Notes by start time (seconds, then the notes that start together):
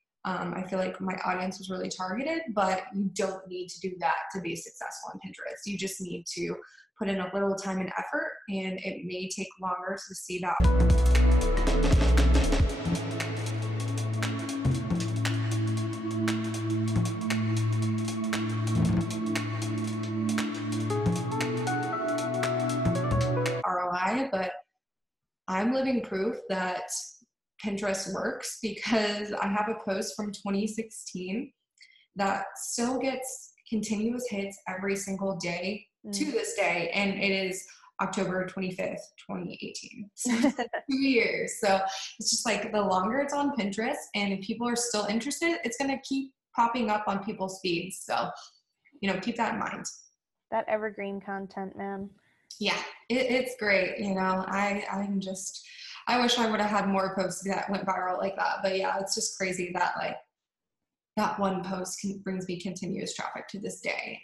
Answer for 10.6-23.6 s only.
Already playing: B1 E3 B3 D4 E4 A4 E5
10.64 B4, kick, closed hi-hat
10.80 closed hi-hat, low conga
10.90 kick, closed hi-hat
10.98 closed hi-hat
11.06 closed hi-hat, cabasa
11.11 closed hi-hat
11.16 clap, closed hi-hat
11.31 closed hi-hat
11.41 D1, closed hi-hat
11.57 cross-stick, closed hi-hat
11.67 snare, closed hi-hat
11.83 snare, closed hi-hat
11.91 B1, kick, snare, closed hi-hat
11.98 snare
12.01 snare
12.06 snare, closed hi-hat
12.18 snare, clap, closed hi-hat
12.34 snare, closed hi-hat
12.44 D1, closed hi-hat
12.52 snare
12.60 kick, closed hi-hat
12.69 A2 E4 C#6, closed hi-hat
12.85 closed hi-hat, low conga
12.92 closed hi-hat, low conga
13.11 closed hi-hat
13.21 clap, closed hi-hat
13.37 closed hi-hat
13.39 A3, closed hi-hat
13.41 closed hi-hat
13.44 closed hi-hat
13.46 closed hi-hat
13.50 closed hi-hat
13.54 C#4, closed hi-hat
13.58 closed hi-hat
13.62 closed hi-hat
13.80 closed hi-hat
13.88 closed hi-hat
13.98 closed hi-hat
14.14 E4, closed hi-hat
14.23 clap, closed hi-hat
14.39 closed hi-hat
14.49 closed hi-hat
14.65 closed hi-hat, low conga
14.71 closed hi-hat
14.74 closed hi-hat
14.90 closed hi-hat, low conga
14.95 closed hi-hat
15.00 closed hi-hat
15.08 closed hi-hat
15.16 closed hi-hat
15.26 clap, closed hi-hat
15.34 closed hi-hat
15.51 closed hi-hat
15.67 closed hi-hat
15.77 closed hi-hat
15.93 closed hi-hat
16.11 closed hi-hat
16.28 clap, closed hi-hat
16.44 closed hi-hat
16.54 closed hi-hat
16.70 closed hi-hat
16.88 closed hi-hat
16.96 closed hi-hat, low conga
17.05 closed hi-hat
17.21 closed hi-hat
17.31 clap, closed hi-hat
17.48 D4
17.57 closed hi-hat
17.73 closed hi-hat
17.82 closed hi-hat
17.98 closed hi-hat
18.05 closed hi-hat
18.08 closed hi-hat
18.13 closed hi-hat
18.24 closed hi-hat
18.34 clap, closed hi-hat
18.49 closed hi-hat
18.67 closed hi-hat
18.75 closed hi-hat, low conga
18.78 low conga
18.80 low conga
18.82 closed hi-hat, low conga
18.85 low conga
18.89 low conga
18.93 low conga
18.97 closed hi-hat, low conga
19.10 closed hi-hat
19.26 closed hi-hat
19.36 clap, closed hi-hat
19.62 closed hi-hat
19.78 closed hi-hat
19.84 closed hi-hat
19.87 closed hi-hat
19.93 closed hi-hat
20.03 closed hi-hat
20.29 closed hi-hat
20.39 clap, closed hi-hat
20.55 closed hi-hat
20.72 closed hi-hat
20.80 closed hi-hat
20.90 B2 G#4, closed hi-hat
21.06 B3, closed hi-hat, low conga
21.12 closed hi-hat
21.16 closed hi-hat
21.21 closed hi-hat
21.32 A4, closed hi-hat
21.41 clap, closed hi-hat
21.57 closed hi-hat
21.67 F#5, closed hi-hat
21.81 F#4, closed hi-hat
21.93 E5
22.08 closed hi-hat
22.18 closed hi-hat
22.34 closed hi-hat
22.44 E5, clap, closed hi-hat
22.60 closed hi-hat
22.69 closed hi-hat
22.85 closed hi-hat, low conga
22.95 C#5, closed hi-hat
23.04 D5
23.11 C#5, closed hi-hat, low conga
23.21 closed hi-hat
23.37 B4
23.46 clap, closed hi-hat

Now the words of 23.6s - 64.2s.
ROI, but I'm living proof that Pinterest works because I have a post from 2016 that still gets continuous hits every single day mm. to this day, and it is October 25th, 2018. So two years. So it's just like the longer it's on Pinterest and if people are still interested, it's going to keep popping up on people's feeds. So you know, keep that in mind. That evergreen content, man. Yeah, it, it's great. You know, I I'm just I wish I would have had more posts that went viral like that. But yeah, it's just crazy that like that one post can, brings me continuous traffic to this day.